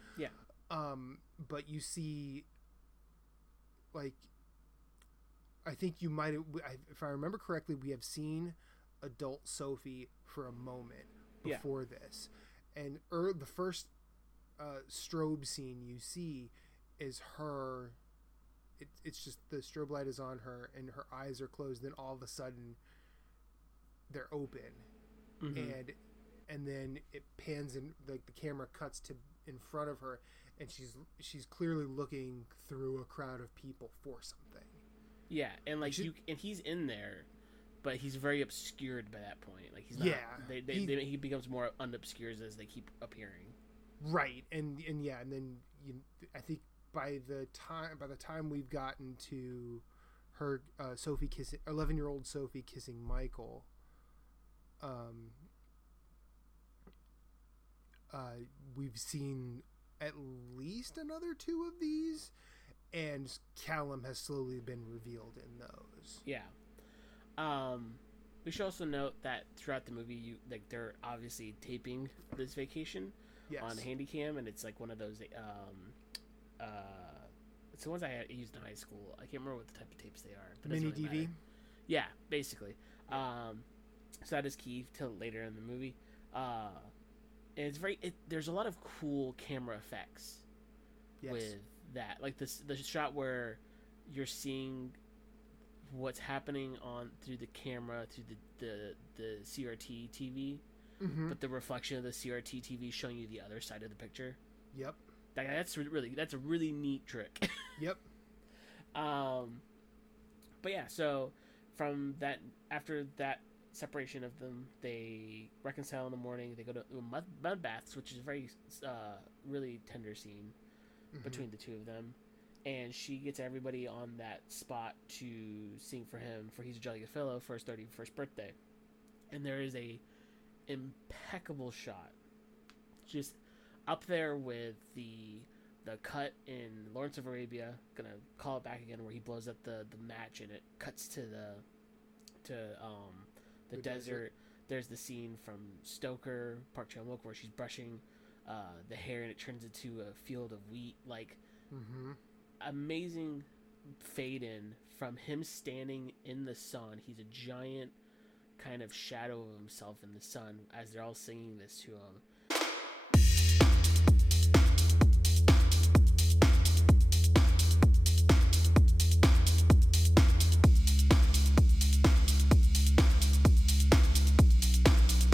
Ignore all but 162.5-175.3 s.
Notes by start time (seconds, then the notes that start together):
Already playing: B1
162.55 snare, closed hi-hat, shaker
162.61 snare
163.14 E2, kick, closed hi-hat, crash, shaker
163.26 closed hi-hat, shaker
163.37 open hi-hat, shaker
163.49 closed hi-hat, shaker
163.61 kick, snare, closed hi-hat, shaker
163.72 closed hi-hat, shaker
163.84 open hi-hat, shaker
163.96 closed hi-hat, shaker
164.08 kick, closed hi-hat, shaker
164.19 closed hi-hat, shaker
164.31 open hi-hat, shaker
164.43 closed hi-hat, shaker
164.54 kick, snare, closed hi-hat, shaker
164.66 closed hi-hat, shaker
164.78 open hi-hat, shaker
164.90 closed hi-hat, shaker
165.01 kick, closed hi-hat, shaker
165.13 closed hi-hat, shaker
165.25 open hi-hat, shaker
165.36 closed hi-hat, shaker
165.48 kick, snare, closed hi-hat, shaker
165.60 closed hi-hat, shaker
165.72 open hi-hat, shaker
165.83 closed hi-hat, shaker
165.95 kick, closed hi-hat, shaker
166.07 closed hi-hat, shaker
166.18 open hi-hat, shaker
166.30 closed hi-hat, shaker
166.42 kick, snare, closed hi-hat, shaker
166.54 closed hi-hat, shaker
166.65 open hi-hat, shaker
166.77 closed hi-hat, shaker
166.89 kick, closed hi-hat, shaker
167.01 closed hi-hat, shaker
167.12 open hi-hat, shaker
167.24 closed hi-hat, shaker
167.36 kick, snare, closed hi-hat, shaker
167.47 closed hi-hat, shaker
167.59 open hi-hat, shaker
167.71 closed hi-hat, shaker
167.83 kick, closed hi-hat, shaker
167.94 closed hi-hat, shaker
168.06 open hi-hat, shaker
168.18 closed hi-hat, shaker
168.29 kick, snare, closed hi-hat, shaker
168.41 closed hi-hat, shaker
168.53 open hi-hat, shaker
168.65 closed hi-hat, shaker
168.76 kick, closed hi-hat, shaker
168.88 closed hi-hat, shaker
169.00 open hi-hat, shaker
169.11 closed hi-hat, shaker
169.23 kick, snare, closed hi-hat, shaker
169.35 closed hi-hat, shaker
169.47 open hi-hat, shaker
169.58 closed hi-hat, shaker
169.70 kick, closed hi-hat, shaker
169.82 closed hi-hat, shaker
169.93 open hi-hat, shaker
170.05 closed hi-hat, shaker
170.17 kick, snare, closed hi-hat, shaker
170.29 closed hi-hat, shaker
170.40 open hi-hat, shaker
170.52 closed hi-hat, shaker
170.64 C#2, kick, closed hi-hat, ride, shaker
170.75 closed hi-hat, shaker
170.87 open hi-hat, shaker
170.99 closed hi-hat, shaker
171.11 kick, snare, closed hi-hat, ride, shaker
171.22 closed hi-hat, shaker
171.34 open hi-hat, shaker
171.46 closed hi-hat, shaker
171.58 kick, closed hi-hat, ride, shaker
171.69 closed hi-hat, shaker
171.81 open hi-hat, shaker
171.93 closed hi-hat, shaker
172.04 kick, snare, closed hi-hat, ride, shaker
172.16 closed hi-hat, shaker
172.28 open hi-hat, shaker
172.40 closed hi-hat, shaker
172.51 kick, closed hi-hat, ride, shaker
172.63 closed hi-hat, shaker
172.75 open hi-hat, shaker
172.86 closed hi-hat, shaker
172.98 kick, snare, closed hi-hat, ride, shaker
173.10 closed hi-hat, shaker
173.22 open hi-hat, shaker
173.33 closed hi-hat, shaker
173.45 kick, closed hi-hat, ride, shaker
173.57 closed hi-hat, shaker
173.68 open hi-hat, shaker
173.80 closed hi-hat, shaker
173.92 kick, snare, closed hi-hat, ride, shaker
174.04 closed hi-hat, shaker
174.15 open hi-hat, shaker
174.27 closed hi-hat, shaker
174.39 B1, kick, closed hi-hat, ride, shaker
174.50 closed hi-hat, shaker
174.62 open hi-hat, shaker
174.74 closed hi-hat, shaker
174.86 kick, snare, closed hi-hat, ride, shaker
174.97 closed hi-hat, shaker
175.09 open hi-hat, shaker
175.21 closed hi-hat, shaker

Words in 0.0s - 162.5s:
Yeah. Um, but you see, like, I think you might, if I remember correctly, we have seen adult Sophie for a moment Yeah. before this, and er, the first uh, strobe scene you see is her. It, it's just the strobe light is on her and her eyes are closed. Then all of a sudden, they're open, Mhm. and and then it pans and like the camera cuts to in front of her, and she's she's clearly looking through a crowd of people for something. Yeah, and like should- you, and he's in there, but he's very obscured by that point. Like he's not. Yeah, they, they, he- they, he becomes more unobscured as they keep appearing. Right, and and yeah, and then you, I think by the time by the time we've gotten to her uh, Sophie kissing eleven year old Sophie kissing Michael, um, uh, we've seen at least another two of these, and Callum has slowly been revealed in those. Yeah. Um, we should also note that throughout the movie, you like they're obviously taping this vacation Yes, on Handycam, and it's like one of those. Um, uh, it's the ones I had used in high school. I can't remember what the type of tapes they are. But mini doesn't DV. matter. Yeah, basically. Um, so that is key till later in the movie. Uh, and it's very. It, there's a lot of cool camera effects Yes, with that, like this the shot where you're seeing what's happening on through the camera through the the, the CRT TV, hmm but the reflection of the CRT TV showing you the other side of the picture. yep, That, that's really that's a really neat trick. yep. Um, but yeah, so from that after that separation of them, they reconcile in the morning. They go to mud, mud baths, which is a very uh, really tender scene Mhm. between the two of them. And she gets everybody on that spot to sing for him for He's a Jolly Good Fellow for his 31st birthday. And there is a impeccable shot. Just up there with the the cut in Lawrence of Arabia. Gonna call it back again where he blows up the, the match and it cuts to the to um the, The desert. desert. There's the scene from Stoker, Park Chan Wook, where she's brushing uh, the hair and it turns into a field of wheat. Like hmm amazing fade in from him standing in the sun. He's a giant kind of shadow of himself in the sun as they're all singing this to him.